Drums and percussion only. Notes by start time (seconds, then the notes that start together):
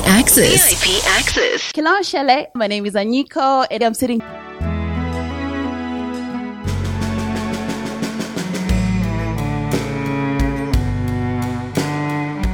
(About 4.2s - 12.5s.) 6.67 snare
6.84 snare
7.01 snare
7.18 snare
7.35 snare
7.52 snare
7.68 snare
7.85 snare
8.02 snare
8.19 snare
8.36 snare
8.54 snare
8.69 kick, crash
9.03 ride
9.38 ride
9.71 snare, ride
10.06 ride
10.40 kick, ride
10.73 kick, ride
11.08 ride
11.42 ride
11.75 snare, ride
12.09 ride
12.43 kick, ride